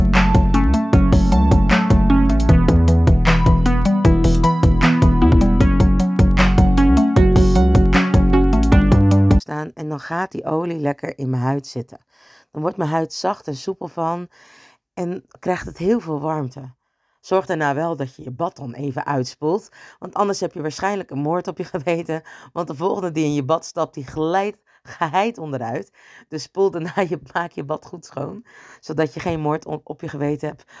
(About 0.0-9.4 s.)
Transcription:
0.00 0.33 F#1 loud
0.00 0.14 F#3 medium
0.00 0.53 A3 medium
0.15 0.33 F#3 medium
0.15 1.31 A5 medium
0.15 clap loud
0.15 closed hi-hat medium
0.35 0.66 F#1 loud
0.35 0.92 F#3 medium
0.35 kick loud
0.35 closed hi-hat medium
0.54 1.70 A3 medium
0.54 1.52 C#4 medium
0.54 closed hi-hat medium
0.64 0.73 C#2 loud
0.74 1.71 A3 medium
0.74 closed hi-hat medium
0.93 1.12 F#1 loud
0.93 1.11 F#3 medium
0.93 2.09 C#4 medium
0.93 kick loud
0.93 closed hi-hat medium
1.13 1.34 F#1 loud
1.13 1.31 F#3 medium
1.13 kick medium
1.13 open hi-hat medium
1.32 1.51 C#2 loud
1.32 1.50 F#3 medium
1.32 2.49 A5 medium
1.32 closed hi-hat medium
1.51 1.70 F#1 loud
1.51 1.70 F#3 medium
1.51 kick medium
1.51 closed hi-hat medium
1.71 1.89 F#3 medium
1.71 2.49 A3 medium
1.71 clap loud
1.71 closed hi-hat medium
1.90 2.31 F#1 loud
1.90 2.49 F#3 medium
1.90 kick medium
1.90 closed hi-hat medium
2.10 2.49 C#4 medium
2.29 2.48 A1 loud
2.29 2.49 A3 medium
2.29 closed hi-hat soft
2.40 closed hi-hat medium
2.49 2.68 E1 loud
2.49 2.67 E3 loud
2.49 3.65 B3 medium
2.49 kick loud
2.49 closed hi-hat medium
2.68 3.06 E2 loud
2.68 2.87 E3 medium
2.68 kick medium
2.68 closed hi-hat medium
2.88 3.06 E3 medium
2.88 closed hi-hat medium
3.07 3.45 E1 loud
3.07 3.26 E3 medium
3.07 kick loud
3.07 closed hi-hat medium
3.27 3.45 E3 loud
3.27 4.42 B5 medium
3.27 clap loud
3.27 closed hi-hat medium
3.46 3.84 E1 loud
3.46 4.04 E3 medium
3.46 kick medium
3.46 closed hi-hat medium
3.66 4.82 B3 medium
3.66 4.63 B3 medium
3.66 closed hi-hat medium
3.85 4.83 G3 medium
3.85 closed hi-hat medium
4.05 4.23 E1 loud
4.05 4.23 E3 loud
4.05 5.21 E4 medium
4.05 kick loud
4.05 closed hi-hat medium
4.24 4.43 E1 loud
4.24 4.43 E3 medium
4.24 closed hi-hat medium
4.24 open hi-hat medium
4.35 closed hi-hat medium
4.43 4.62 E3 medium
4.43 5.60 B5 medium
4.43 closed hi-hat medium
4.63 4.82 E1 loud
4.63 4.82 E3 medium
4.63 kick medium
4.63 closed hi-hat medium
4.83 5.01 E3 medium
4.83 5.61 B3 loud
4.83 clap loud
4.83 closed hi-hat medium
5.02 5.23 E1 loud
5.02 5.61 E3 medium
5.02 kick medium
5.02 closed hi-hat medium
5.22 5.31 E2 loud
5.22 5.61 B3 medium
5.22 5.61 E4 medium
5.32 5.60 E1 loud
5.32 kick medium
5.41 5.61 G3 medium
5.41 closed hi-hat medium
5.60 5.79 F#1 loud
5.60 5.79 F#3 medium
5.60 6.76 C#4 medium
5.60 kick loud
5.60 closed hi-hat medium
5.80 5.99 F#1 loud
5.80 5.98 F#3 medium
5.80 kick medium
5.80 closed hi-hat medium
6.00 6.18 F#3 medium
6.00 closed hi-hat medium
6.19 6.56 F#1 loud
6.19 6.37 F#3 medium
6.19 kick medium
6.19 closed hi-hat medium
6.38 6.57 F#3 medium
6.38 7.54 F#5 medium
6.38 clap loud
6.38 closed hi-hat medium
6.58 6.89 F#1 loud
6.58 7.15 F#3 medium
6.58 kick loud
6.58 closed hi-hat medium
6.77 7.75 C#4 medium
6.77 7.93 C#4 medium
6.77 closed hi-hat medium
6.88 6.97 C#2 loud
6.97 7.94 A3 medium
6.97 closed hi-hat medium
7.16 7.35 F#1 loud
7.16 7.35 F#3 loud
7.16 8.32 F#4 medium
7.16 kick loud
7.16 closed hi-hat medium
7.36 7.57 F#1 loud
7.36 7.54 F#3 medium
7.36 kick medium
7.36 open hi-hat medium
7.55 7.74 C#2 loud
7.55 7.74 F#3 medium
7.55 8.72 F#5 medium
7.55 closed hi-hat medium
7.75 7.94 F#1 loud
7.75 7.93 F#3 medium
7.75 kick medium
7.75 closed hi-hat medium
7.94 8.13 F#3 medium
7.94 8.72 C#4 medium
7.94 clap loud
7.94 closed hi-hat medium
8.14 8.54 F#1 loud
8.14 8.72 F#3 medium
8.14 kick medium
8.14 closed hi-hat medium
8.33 8.72 C#4 medium
8.33 8.72 F#4 medium
8.53 8.71 A1 loud
8.53 8.72 A3 medium
8.53 closed hi-hat soft
8.63 closed hi-hat medium
8.72 8.91 G1 loud
8.72 8.90 G3 loud
8.72 9.40 D4 medium
8.72 kick loud
8.72 closed hi-hat medium
8.92 9.29 G2 loud
8.92 9.10 G3 medium
8.92 kick medium
8.92 closed hi-hat medium
9.11 9.30 G3 medium
9.11 closed hi-hat medium
9.31 9.40 G1 loud
9.31 9.40 G3 medium
9.31 kick medium
9.31 closed hi-hat medium

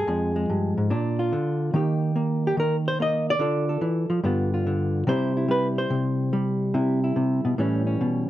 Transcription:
0.00 0.90 G#4 medium
0.07 0.48 F2 medium
0.07 0.89 F3 soft
0.07 0.35 G#3 soft
0.36 0.89 G#3 medium
0.50 0.77 G2 medium
0.78 0.90 G#2 medium
0.90 1.32 A#2 medium
0.90 1.75 D4 medium
1.19 1.72 F4 medium
1.33 1.74 D3 medium
1.74 2.56 D#3 medium
1.74 2.14 A#3 soft
1.74 3.39 D#4 soft
1.74 2.44 G4 medium
2.16 2.99 A#3 medium
2.47 2.59 G4 medium
2.57 3.39 D#3 medium
2.57 2.76 A#4 loud
2.88 3.00 C5 loud
3.00 3.39 A#3 medium
3.00 3.28 D#5 medium
3.30 5.09 D5 loud
3.39 3.81 D3 medium
3.39 4.22 F4 soft
3.39 3.68 A4 soft
3.69 4.22 A4 soft
3.81 4.09 E3 medium
4.10 4.23 F3 medium
4.24 5.05 G2 medium
4.24 4.66 D3 medium
4.24 5.08 B3 soft
4.24 4.53 F4 medium
4.54 5.06 F4 soft
4.67 5.07 D3 medium
5.07 5.89 C3 medium
5.07 5.48 G3 medium
5.07 6.73 C4 soft
5.07 5.36 E4 soft
5.07 5.50 C5 loud
5.37 6.74 E4 soft
5.48 6.32 G3 medium
5.48 5.67 B4 medium
5.78 7.58 C5 medium
5.90 6.72 C3 medium
6.33 7.59 G3 medium
6.74 7.15 C3 medium
6.74 7.02 E4 medium
7.04 7.57 E4 soft
7.16 7.44 C3 medium
7.45 7.58 B2 medium
7.58 8.00 A2 medium
7.58 8.29 E3 medium
7.58 8.29 G3 medium
7.58 7.86 C#4 soft
7.87 8.29 C#4 soft
8.01 8.28 B2 medium

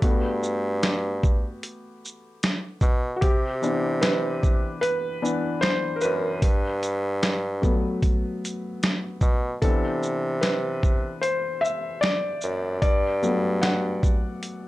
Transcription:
0.00 1.59 G2 loud
0.00 1.19 A3 soft
0.00 1.19 B3 medium
0.00 1.18 F#4 medium
0.00 0.38 G4 medium
0.00 kick loud
0.00 closed hi-hat medium
0.43 shaker soft
0.83 snare loud
0.83 closed hi-hat medium
1.23 kick medium
1.23 shaker soft
1.63 closed hi-hat medium
2.05 shaker medium
2.43 snare loud
2.43 closed hi-hat medium
2.81 3.17 B2 medium
2.81 kick medium
2.81 shaker soft
3.16 3.22 F#4 medium
3.21 4.79 C3 loud
3.21 4.04 G4 medium
3.21 kick loud
3.21 closed hi-hat medium
3.62 4.78 E3 soft
3.62 4.79 B3 soft
3.62 4.79 D4 medium
3.62 shaker soft
4.01 4.78 B4 medium
4.01 snare loud
4.01 closed hi-hat medium
4.43 kick medium
4.43 shaker soft
4.81 5.64 B4 loud
4.81 closed hi-hat medium
5.22 5.58 E3 medium
5.22 5.58 B3 soft
5.22 5.58 D4 medium
5.22 shaker medium
5.61 5.98 C5 loud
5.61 snare loud
5.61 closed hi-hat medium
5.96 6.02 A#4 medium
6.01 6.38 F#2 medium
6.01 6.78 B4 medium
6.01 shaker soft
6.42 7.99 G2 loud
6.42 kick loud
6.42 closed hi-hat medium
6.83 closed hi-hat soft
6.83 shaker soft
7.23 snare loud
7.23 closed hi-hat medium
7.62 8.78 F#3 soft
7.62 8.78 A3 soft
7.62 8.79 B3 medium
7.62 kick medium
7.62 shaker soft
8.02 kick medium
8.02 closed hi-hat medium
8.45 closed hi-hat medium
8.45 shaker medium
8.83 snare loud
8.83 closed hi-hat medium
9.21 9.57 B2 medium
9.21 kick medium
9.21 shaker soft
9.62 11.19 C3 loud
9.62 10.78 E3 medium
9.62 10.79 B3 soft
9.62 10.79 D4 medium
9.62 10.44 A4 medium
9.62 kick loud
9.62 closed hi-hat medium
10.03 shaker soft
10.41 11.24 B4 medium
10.41 snare loud
10.41 closed hi-hat medium
10.83 kick medium
10.83 shaker soft
11.21 11.63 C5 medium
11.21 closed hi-hat medium
11.61 12.03 E5 loud
11.61 shaker soft
12.01 12.78 D5 medium
12.01 snare loud
12.01 closed hi-hat medium
12.41 12.78 F#2 medium
12.41 shaker soft
12.82 14.38 G2 loud
12.82 13.64 D5 medium
12.82 kick loud
12.82 closed hi-hat medium
13.22 13.80 F#3 medium
13.22 13.80 A3 soft
13.22 13.80 B3 soft
13.22 shaker soft
13.62 14.68 F#5 medium
13.62 snare loud
13.62 closed hi-hat medium
14.03 kick medium
14.03 shaker soft
14.43 closed hi-hat medium

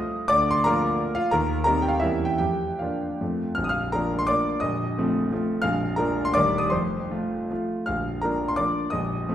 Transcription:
0.00 0.26 F3 medium
0.00 0.26 A3 medium
0.00 0.26 F4 medium
0.00 0.25 D#5 medium
0.00 0.28 D#6 loud
0.28 0.64 D2 medium
0.28 0.51 D5 loud
0.28 0.52 D6 loud
0.51 0.64 C6 loud
0.64 1.29 F3 medium
0.64 1.29 A#3 medium
0.64 1.14 F4 medium
0.64 1.13 A#4 medium
0.64 1.16 A#5 loud
1.15 1.31 F4 medium
1.15 1.32 F5 loud
1.31 1.66 D#2 medium
1.31 1.64 A#4 medium
1.31 1.63 A#5 loud
1.64 1.99 G3 medium
1.64 1.99 C4 medium
1.64 2.00 D#4 medium
1.64 1.83 A#4 medium
1.64 1.83 A#5 loud
1.82 1.89 G5 medium
1.89 2.02 F5 loud
2.00 2.40 E2 medium
2.00 2.37 G3 soft
2.00 2.25 E4 medium
2.00 2.26 E5 medium
2.04 2.38 A#3 soft
2.04 2.38 C#4 soft
2.25 2.37 G5 medium
2.38 2.80 F2 medium
2.38 2.78 G4 medium
2.38 2.80 G5 medium
2.79 3.17 F3 soft
2.79 3.17 A#3 soft
2.79 3.18 D4 medium
2.79 3.35 F4 soft
2.79 3.39 F5 medium
3.21 3.57 F2 medium
3.21 3.55 F3 soft
3.21 3.55 A3 soft
3.21 3.55 C4 soft
3.55 3.93 A#0 medium
3.55 3.93 A#1 medium
3.55 3.64 F6 loud
3.64 3.72 D#6 medium
3.69 3.92 F5 medium
3.69 3.93 F6 loud
3.92 4.26 F3 medium
3.92 4.26 A#3 medium
3.92 4.26 D4 medium
3.92 4.18 A#4 medium
3.92 4.20 A#5 loud
4.19 4.28 C6 loud
4.27 4.60 F3 soft
4.27 4.60 A#3 medium
4.27 4.60 D4 medium
4.27 4.60 D5 medium
4.27 4.62 D6 loud
4.60 4.96 A#0 medium
4.60 4.96 A#1 medium
4.60 5.59 D#5 medium
4.60 5.63 D#6 loud
4.98 5.28 F3 medium
4.98 5.29 A3 medium
4.98 5.29 C4 medium
5.32 5.61 F3 medium
5.32 5.61 A3 medium
5.32 5.61 C4 medium
5.62 5.98 A#0 medium
5.62 5.98 A#1 medium
5.62 5.96 F5 loud
5.62 5.98 F6 loud
5.96 6.33 F3 medium
5.96 6.33 A#3 medium
5.96 6.33 D4 medium
5.96 6.25 A#4 medium
5.96 6.26 A#5 loud
6.25 6.35 C6 loud
6.34 6.72 D#1 medium
6.34 6.72 D#2 medium
6.34 6.69 G3 medium
6.34 6.69 A#3 medium
6.34 6.70 D#4 medium
6.34 6.58 D5 medium
6.34 6.59 D6 loud
6.58 6.72 D#6 loud
6.70 7.09 F1 medium
6.70 7.09 F2 medium
6.70 7.65 C5 medium
6.70 7.68 C6 medium
7.11 7.46 F3 medium
7.11 7.46 A3 medium
7.11 7.47 F4 medium
7.50 7.84 F3 soft
7.50 7.84 A3 soft
7.50 7.85 F4 medium
7.86 8.22 A#0 medium
7.86 8.23 A#1 medium
7.86 8.21 F5 medium
7.86 8.23 F6 medium
8.22 8.56 F3 medium
8.22 8.56 A#3 medium
8.22 8.57 D4 medium
8.22 8.48 A#4 medium
8.22 8.50 A#5 medium
8.48 8.58 C6 medium
8.56 8.89 F3 medium
8.56 8.90 A#3 soft
8.56 8.90 D4 medium
8.56 8.89 D5 medium
8.56 8.91 D6 loud
8.90 9.27 A#0 medium
8.90 9.27 A#1 medium
8.90 9.35 D#5 medium
8.90 9.35 D#6 loud
9.28 9.35 F3 medium
9.28 9.35 A3 medium
9.28 9.35 C4 medium

